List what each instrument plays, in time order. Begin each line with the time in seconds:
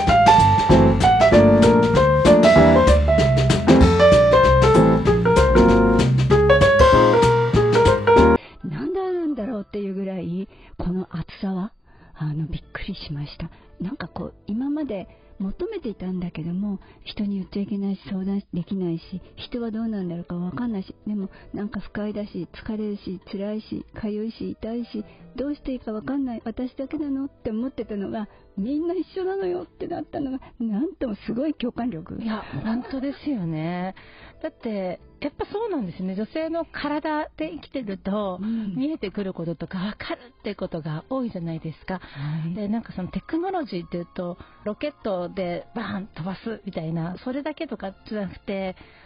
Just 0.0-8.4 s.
0.07 upright bass A1, grand piano F5, brush sweep, kick, snare
0.26 grand piano A5, snare, ride
0.38 upright bass G1, hi-hat pedal
0.58 muted upright bass stroke, snare
0.69 upright bass F#1, grand piano E3 F#3 A3 C4, brush sweep, kick, snare
1.00 upright bass A1, grand piano F#5, kick, snare, hi-hat pedal
1.20 grand piano E5, snare
1.31 upright bass G1, grand piano F3 A3 A#3 D4 D5, brush sweep, kick, snare
1.62 upright bass A#1, grand piano A#4, kick, snare, hi-hat pedal
1.82 snare
1.94 upright bass D2, grand piano C5, brush sweep, kick, snare
2.25 upright bass F2, grand piano F3 A3 A#3 D4 D5, kick, snare, hi-hat pedal
2.43 grand piano E5, snare, ride
2.56 upright bass E2, grand piano E3 G3 A#3 D4, brush sweep
2.76 grand piano C5
2.87 upright bass D2, grand piano D5, kick, snare, hi-hat pedal
3.08 grand piano E5
3.18 upright bass C2, snare
3.36 snare
3.50 upright bass E2, snare, hi-hat pedal
3.67 grand piano F2 E3 G3 A3 C4, snare
3.80 upright bass F2, grand piano A4, brush sweep, kick, snare, crash
4.00 grand piano D5
4.12 upright bass A#1, kick, snare, hi-hat pedal
4.31 grand piano C5, snare
4.43 upright bass C2, brush sweep, kick, snare
4.62 grand piano A4, snare, ride
4.74 upright bass A1, grand piano E3 G3 A3 C4, hi-hat pedal
5.05 upright bass A#1, grand piano G#4, brush sweep, kick, snare
5.25 grand piano A#4
5.36 upright bass C#2, grand piano C5, kick, snare, hi-hat pedal
5.48 upright bass A#1
5.55 upright bass F#1, grand piano F#3 A#3 C4 F4 A#4, snare
5.67 upright bass G#1, brush sweep, kick, snare
5.99 upright bass C2, kick, snare, hi-hat pedal
6.18 snare
6.30 upright bass C#2, grand piano G#4, brush sweep, kick, snare
6.50 grand piano C#5
6.61 upright bass G#2, grand piano C#5, kick, snare, hi-hat pedal
6.79 grand piano C5, kick, ride
6.91 upright bass A#2, grand piano G#3 C4 D#4 F4, brush sweep
7.13 grand piano A#4
7.22 upright bass B2, kick, snare, hi-hat pedal
7.53 upright bass A#2, grand piano G#4, brush sweep, kick, snare
7.72 grand piano A#4, snare
7.85 upright bass G#2, grand piano C5, kick, snare, hi-hat pedal
8.07 grand piano A#4
8.16 upright bass D#2, grand piano G3 A#3 C#4 F4, brush sweep, kick, snare